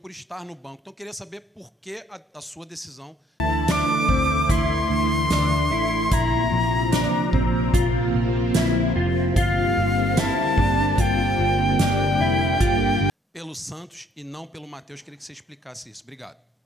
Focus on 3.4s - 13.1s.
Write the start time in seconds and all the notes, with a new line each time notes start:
Already playing: D2 D3 E3 A3 E4 A5
3.68 D4 D6, snare, closed hi-hat
4.09 D2 C4, kick
4.49 D2 E4 C6, kick, closed hi-hat
4.90 D2
5.30 D2 D4, snare, closed hi-hat
5.71 A1 E4
6.11 A#1 C3 F3 A#3 C4 E4 A#5, kick, closed hi-hat
6.52 A#1
6.92 D4, snare, closed hi-hat
7.33 A#1 C4, kick
7.74 A#1 F4, kick, closed hi-hat
8.15 A#1
8.54 A#1 E4, snare, closed hi-hat
8.96 F1 F4
9.36 G1 D3 G3 A#3 F4 F5, kick, closed hi-hat
9.77 G1
10.17 E4 A5, snare, closed hi-hat
10.58 G1 D4, kick
10.98 G1 F4 G5, kick, closed hi-hat
11.39 G1
11.79 G1 D4, snare, closed hi-hat
12.20 F1 E4
12.60 G1 D4 F4, kick, closed hi-hat
13.01 G1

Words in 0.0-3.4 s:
por estar no banco. Então eu queria saber por que a, a sua decisão